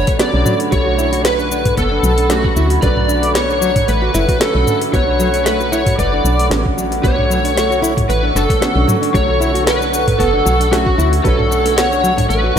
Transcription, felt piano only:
Already playing: D3 F#3 A3 C#5
0.18 D3 F#3 A3 C#4
0.70 D3 F#3 A3
0.74 C#5
2.29 D3 F#3 A3 C#4
2.81 D3 F#3 A3
2.85 B4
4.40 D3 F#3 A3 C#4
4.91 D3 F#3 A3 B4
6.50 D3 F#3 A3 C#4
7.01 D3 F#3 A3 C#5
8.60 D3 F#3 A3 C#4
9.12 D3 F#3 A3
9.16 C#5
10.71 D3 F#3 A3 C#4
11.23 D3 F#3 A3
11.27 C#5

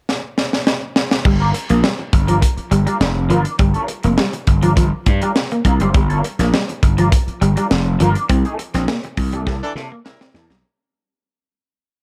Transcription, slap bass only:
1.25 G1
1.70 A#1
2.13 G1
2.57 muted slap bass stroke
2.71 G1
3.00 F1
3.30 G1
3.59 G1
4.04 F1
4.47 G1
4.77 G1
5.07 G2
5.65 C2
5.80 F#1
5.95 G1
6.39 A#1
6.83 G1
7.28 muted slap bass stroke
7.41 G1
7.71 F1
8.01 G1
8.29 C2
8.74 A#1
9.17 C2
9.47 C2
9.75 C3
10.34 E2
10.50 B1

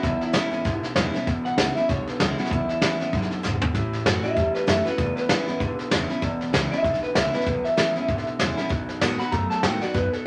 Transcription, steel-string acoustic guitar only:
0.04 E2
0.33 E3 G#3 C#4 E4
0.51 C#4 E4
0.65 B2
0.96 E3 G#3 C#4 E4
1.13 C#4 E4
1.27 E2
1.58 E3 G#3 C#4 E4
1.77 C#4 E4
1.90 B2
2.20 E3 G#3 C#4 E4
2.39 C#4 E4
2.53 E2
2.82 E3 G#3 C#4 E4
3.00 C#4 E4
3.13 F#2
3.43 G#2
3.75 A2
4.06 E3 A3 C#4 F#4
4.23 C#4 F#4
4.37 E2
4.67 E3 A3 C#4 F#4
4.86 C#4 F#4
4.98 E2
5.30 E3 G#3 C#4 E4
5.48 C#4 E4
5.61 B2
5.91 E3 G#3 C#4 E4
6.09 C#4 E4
6.22 E2
6.53 E3 G#3 C#4 E4
6.72 C#4 E4
6.85 B2
7.16 E3 G#3 C#4 E4
7.34 C#4 E4
7.47 E2
7.77 E3 G#3 C#4 E4
7.96 C#4 E4
8.09 B2
8.39 E3 G#3 C#4 E4
8.57 C#4 E4
8.69 B2
9.01 D#3 G#3 B3 F#4
9.19 B3 F#4
9.32 F#2
9.63 D#3 G#3 B3 F#4
9.81 B3 F#4
9.94 B2

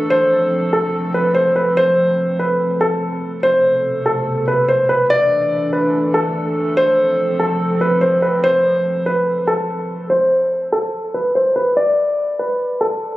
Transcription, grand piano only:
0.10 C5
0.73 A4
1.14 B4
1.35 C5
1.56 B4
1.77 C5
2.39 B4
2.81 A4
3.43 C5
4.06 A4
4.48 B4
4.69 C5
4.89 B4
5.10 D5
5.73 B4
6.14 A4
6.77 C5
7.40 A4
7.81 B4
8.01 C5
8.22 B4
8.44 C5
9.06 B4
9.47 A4
10.10 C5
10.72 A4
11.14 B4
11.35 C5
11.56 B4
11.77 D5
12.39 B4
12.81 A4

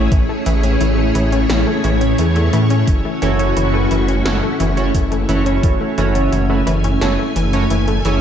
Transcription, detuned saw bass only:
0.12 A1
0.47 A1
0.81 A1
1.15 A1
1.50 A1
1.84 A1
2.19 E2
2.53 A2
2.88 F#1
3.22 F#1
3.57 F#1
3.91 F#1
4.26 F#1
4.60 F#1
4.94 F#1
5.29 F#1
5.64 F#1
5.98 F#1
6.32 F#1
6.67 F#1
7.02 F#1
7.36 F#1
7.70 F#1
8.05 F#1

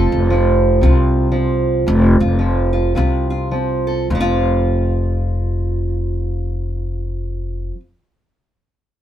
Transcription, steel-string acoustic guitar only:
Already playing: F2 F3 F4 A4
0.30 F3
0.81 C3 F4
1.32 F3
1.86 F2
2.21 F4
2.39 F3
2.73 F4
2.95 C3 F4
3.30 F4
3.51 F3
3.87 A4
4.10 F2
4.15 F3
4.21 F4

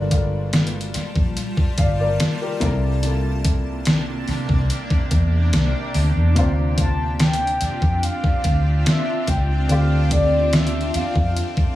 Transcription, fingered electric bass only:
Already playing: G1
0.95 muted fingered electric bass stroke
1.16 A#1
1.78 G1
2.61 C2
4.28 muted fingered electric bass stroke
4.49 C2
5.11 E2
5.53 C2
5.95 D2
6.16 E2
6.36 D2
7.62 muted fingered electric bass stroke
7.82 F2
8.45 D2
9.28 C#2
9.70 D2
10.95 muted fingered electric bass stroke
11.15 F2

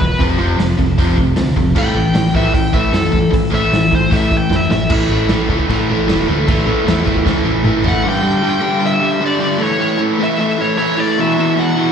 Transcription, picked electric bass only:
0.01 E1
0.21 F1
0.39 F1
0.58 F1
0.79 F1
0.98 F1
1.18 F1
1.37 D2
1.56 F1
1.77 A1
1.95 A1
2.16 A1
2.35 A1
2.54 A1
2.73 A1
2.93 F#2
3.14 A1
3.33 A1
3.53 A1
3.73 A1
3.92 A1
4.12 A1
4.32 A1
4.51 F#2
4.71 A1
4.90 A1
5.10 A1
5.30 A1
5.49 C#2
5.69 A1
5.91 A1
6.10 E1
6.28 D2
6.48 A1
6.68 A1
6.88 E2
7.07 E1
7.26 C#2
7.46 A1
7.64 A1
7.85 A1

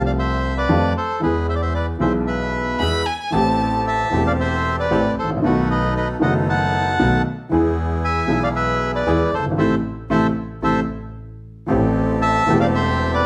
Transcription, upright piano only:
Already playing: C2 C3 F3 A3 C4 G4
0.69 F2 F3 A3 C4 G4
1.20 E2 E3 G#3 B3 G#4
1.98 B1 B2 E3 G#3 B3 G#4
2.79 E2 E3 G#3 B3 G#4
3.30 A1 A2 E3 A3 C4
3.35 G4
4.10 E1 E2 E3 A3 C4
4.14 G4
4.90 A1 A2 E3 A3 C4 G4
5.24 G#1
5.30 A1
5.37 A#1
5.42 B1 B2 D#3 A3 B3
5.46 F#4
6.19 F#1 F#2 D#3 A3 B3
6.24 F#4
6.99 B1 B2 D#3 A3 B3 F#4
7.51 E2 E3 G#3 B3 G#4
8.26 B1 B2 E3 G#3 B3 G#4
9.06 E2 E3 G#3 B3 G#4
9.39 F#1
9.45 G1
9.51 G#1
9.58 C3 E3 A3
10.10 C3 E3 A3
10.62 C3 E3 A3
11.66 A1 A2 E3 A3 C4
11.70 G4
12.46 E1 E2 E3 A3 C4 G4

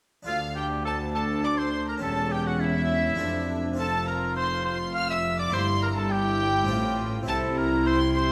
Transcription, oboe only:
0.26 F4
0.56 G4
0.85 A4
1.15 A4
1.44 D5
1.58 C5
1.89 A#4
2.02 A4
2.32 G4
2.47 F#4
2.60 E4
3.79 A4
4.08 A#4
4.37 C5
4.65 C5
4.94 F5
5.10 E5
5.39 D5
5.53 C5
5.83 A#4
5.97 A4
6.12 G4
7.29 A4
7.58 A#4
7.86 C5
8.15 C5

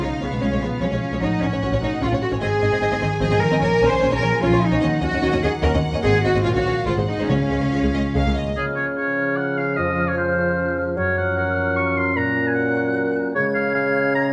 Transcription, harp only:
Already playing: G#3 C#4 F4
0.02 B2
0.23 G#3
0.43 F4
0.62 F3
0.82 F#3
1.03 F3
1.23 A2
1.43 C#4
1.63 F#4
1.83 A3
2.04 C4
2.23 A3
2.43 G#2
2.63 D#4
3.02 D#3
3.22 F3
3.42 D#3
3.62 A#2
3.83 C#4
4.03 G#4
4.23 F3
4.43 F#3
4.63 F3
4.83 D#3
5.03 D#4
5.23 F#4
5.44 A#3
5.64 C4
5.84 A#3
6.04 G#2
6.24 F#4 C5
6.44 A#2
6.65 F4 C#5
6.86 G#2
7.08 F#4 G#4
7.30 C#3
7.51 C#4
7.72 F4
7.94 G#3
8.16 A#3
8.37 G#3
8.57 C#3
8.77 C#4
8.98 G#4
9.18 C#5
9.38 G#4
9.58 F4
9.78 F2
9.98 C#4
10.18 G#4
10.38 C#5
10.59 G#4
10.78 F4
10.97 F#2
11.17 C#4
11.37 A#4
11.57 C#5
11.77 A#4
11.97 F4
12.17 A#2
12.37 C#4
12.57 A#4
12.76 C#5
12.96 A#4
13.16 F#4
13.36 C#3
13.55 C#4
13.75 G#4
13.95 C#5
14.15 G#4

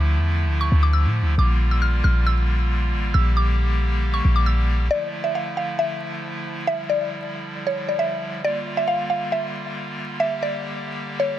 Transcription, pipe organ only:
Already playing: D3 F3 A3 E4
1.38 D3 G3 A#3 F4
3.14 G4
4.91 D3 F3 A3 E4
6.67 G3
8.44 G3 A#3 F4
10.20 G4

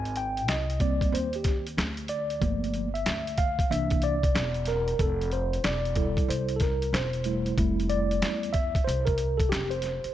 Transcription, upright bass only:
Already playing: G#1
0.48 C2
1.01 muted upright bass stroke
1.12 D#2
1.77 D2
2.42 G1
3.06 D2
3.59 muted upright bass stroke
3.71 C2
4.35 E1
4.99 F1
5.64 E1
6.17 muted upright bass stroke
6.28 C2
6.93 E1
7.58 F1
8.22 E2
8.75 muted upright bass stroke
8.87 C2
9.52 F1
10.05 muted upright bass stroke

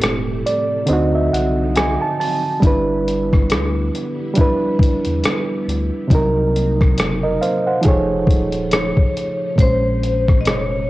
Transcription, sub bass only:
0.02 E1
0.89 D2
1.33 C2
2.63 G1
3.51 D2
5.06 E2
5.68 D2
6.11 C2
6.99 F#1
7.86 F1
8.28 D#1
9.59 A#1
10.46 F1

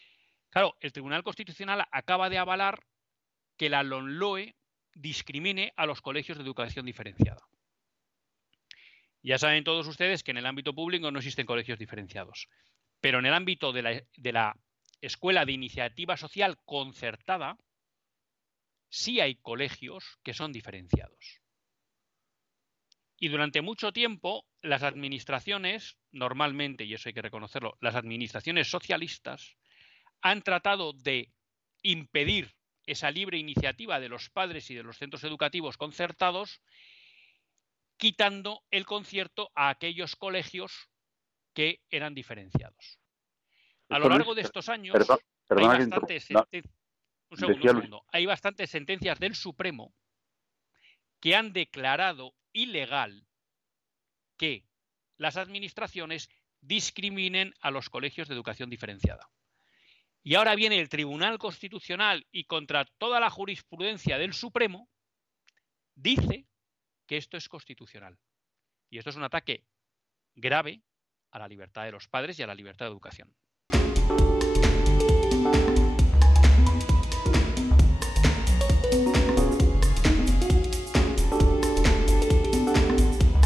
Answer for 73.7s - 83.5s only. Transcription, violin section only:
Already playing: C#4 G#4 F5
73.96 G3 D4 A4
75.99 D#4 E4 B4
77.79 B3 C#4 A#5
79.37 G#4 F5
81.18 G3 D4 A4
83.21 D#4 E4 B4

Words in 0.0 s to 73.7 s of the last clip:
Claro, el Tribunal Constitucional acaba de avalar que la LONLOE discrimine a los colegios de educación diferenciada. Ya saben todos ustedes que en el ámbito público no existen colegios diferenciados, pero en el ámbito de la escuela de iniciativa social concertada, sí hay colegios que son diferenciados. Y durante mucho tiempo las administraciones, normalmente, y eso hay que reconocerlo, las administraciones socialistas han tratado de impedir esa libre iniciativa de los padres y de los centros educativos concertados quitando el concierto a aquellos colegios que eran diferenciados. A lo largo de estos años hay, bastantes hay bastantes sentencias del Supremo que han declarado ilegal que las administraciones discriminen a los colegios de educación diferenciada. Y ahora viene el Tribunal Constitucional y contra toda la jurisprudencia del Supremo dice que esto es constitucional. Y esto es un ataque grave a la libertad de los padres y a la libertad de educación.